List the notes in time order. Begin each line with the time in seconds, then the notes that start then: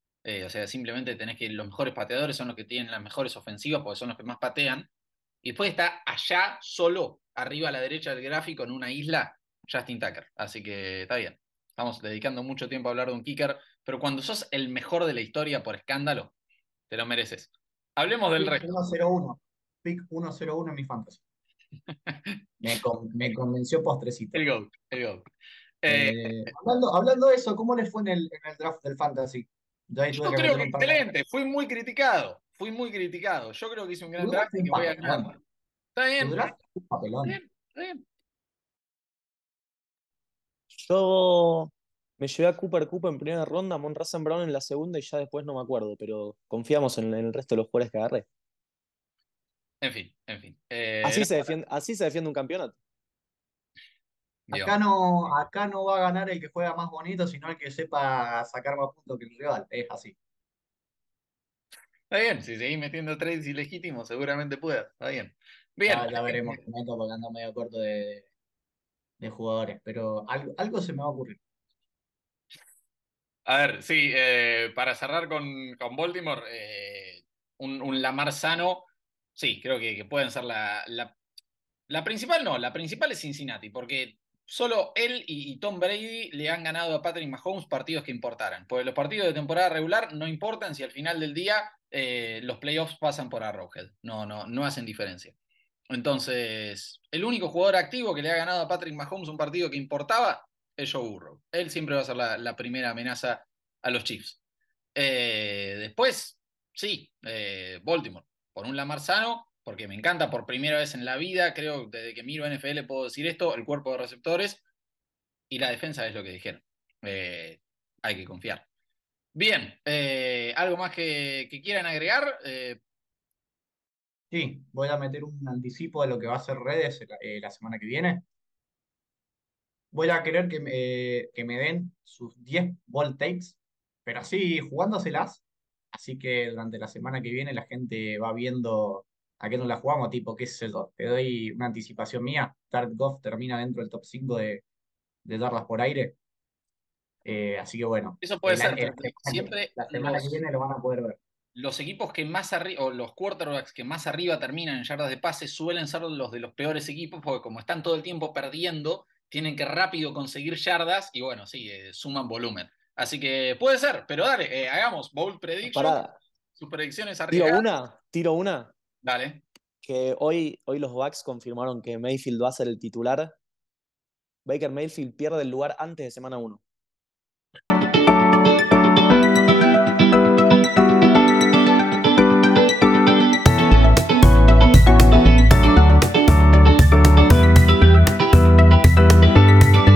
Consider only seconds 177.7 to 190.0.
Already playing: downlifter
177.70 D5
177.81 muted clean electric guitar stroke
177.94 D4 F#4 A4
178.07 F#3 A3 D4 A4 D6, muted clean electric guitar stroke
178.20 muted clean electric guitar stroke
178.33 D5, muted clean electric guitar stroke
178.45 D4 F#4 A4
178.58 A6, muted clean electric guitar stroke
178.71 F#3 A3 D4 A4 D6, muted clean electric guitar stroke
178.84 muted clean electric guitar stroke
178.97 D4 F#4 A4 D5
179.09 G3 B3 E4 B4
179.22 B6, muted clean electric guitar stroke
179.35 B6, muted clean electric guitar stroke
179.48 G3 B3 E4 E6
179.61 G3 B3 E4 G5
179.74 E5, muted clean electric guitar stroke
179.87 muted clean electric guitar stroke
179.99 G3 B3 E4
180.12 G3 B3 E4 B4 E6, muted clean electric guitar stroke
180.25 muted clean electric guitar stroke
180.38 E5, muted clean electric guitar stroke
180.51 G3 B3 E4 B4
180.63 B6, muted clean electric guitar stroke
180.76 G3 B3 E4 F#4 E6, muted clean electric guitar stroke
180.89 muted clean electric guitar stroke
181.02 G3 B3 E4 E5
181.15 G3 B3 D4 A4
181.28 B6, muted clean electric guitar stroke
181.40 B6, muted clean electric guitar stroke
181.53 B3 D4 A4 D6
181.66 B3 D4 A4 A5
181.79 G5, muted clean electric guitar stroke
181.92 muted clean electric guitar stroke
182.04 B3 D4 A4
182.17 G3 B3 D4 B4 D6, muted clean electric guitar stroke
182.30 muted clean electric guitar stroke
182.43 G5, muted clean electric guitar stroke
182.56 B3 D4 A4 B4
182.69 B6, muted clean electric guitar stroke
182.81 G3 B3 D4 A4 D6, muted clean electric guitar stroke
182.94 muted clean electric guitar stroke
183.07 B3 D4 A4 G5
183.20 B3 D4 A4
183.33 B6, muted clean electric guitar stroke
183.45 E3 B3 C#4 A4 B6, muted clean electric guitar stroke, cajon bass
183.58 B3 C#4 A4 C#6
183.71 A1 B3 C#4 A4 A5
183.84 E5, muted clean electric guitar stroke
183.97 muted clean electric guitar stroke, cajon slap
184.09 B3 C#4 A4
184.22 A1 E3 B3 C#4 B4 C#6, muted clean electric guitar stroke, cajon bass
184.35 muted clean electric guitar stroke
184.48 E5, muted clean electric guitar stroke
184.61 B3 C#4 A4 B4
184.74 A1 B6, muted clean electric guitar stroke, cajon bass
184.86 E3 B3 C#4 F#4 C#6, muted clean electric guitar stroke
184.99 muted clean electric guitar stroke, cajon slap
185.12 B3 C#4 A4 E5
185.25 A1 B3 C#4 A4
185.38 B6, muted clean electric guitar stroke
185.50 F#3 A3 D4 A4 A6, muted clean electric guitar stroke, cajon bass
185.63 D4 F#4 A4 D6
185.76 D2 D4 F#4 A4 F#5
185.89 D5, muted clean electric guitar stroke
186.02 muted clean electric guitar stroke, cajon slap
186.14 D4 F#4 A4
186.27 D2 F#3 A3 D4 A4 D6, muted clean electric guitar stroke, cajon bass
186.40 muted clean electric guitar stroke
186.53 D5, muted clean electric guitar stroke
186.66 D4 F#4 A4
186.79 D2 A6, muted clean electric guitar stroke, cajon bass
186.92 F#3 A3 D4 A4 D6, muted clean electric guitar stroke
187.04 muted clean electric guitar stroke, cajon slap
187.17 D4 F#4 A4 D5
187.30 E2 G3 B3 E4 G4 B4, cajon bass
187.43 B6, muted clean electric guitar stroke
187.56 B6, muted clean electric guitar stroke, cajon bass
187.68 E4 G4 B4 E6
187.81 E2 E4 G4 B4 G5
187.94 E5, muted clean electric guitar stroke
188.07 muted clean electric guitar stroke, cajon slap
188.20 E4 G4 B4
188.33 E2 G3 B3 E4 B4 E6, muted clean electric guitar stroke, cajon bass
188.45 muted clean electric guitar stroke
188.58 E5, muted clean electric guitar stroke
188.71 E4 G4 B4
188.84 E2 B6, muted clean electric guitar stroke, cajon bass
188.97 G3 B3 E4 B4 E6, muted clean electric guitar stroke
189.10 muted clean electric guitar stroke, cajon slap
189.22 E4 G4 B4 E5
189.35 G2 G3 B3 D4 A4 B4
189.48 B6, muted clean electric guitar stroke
189.61 B6, muted clean electric guitar stroke, cajon bass
189.74 D4 A4 B4 D6
189.87 G2 D4 A4 B4 A5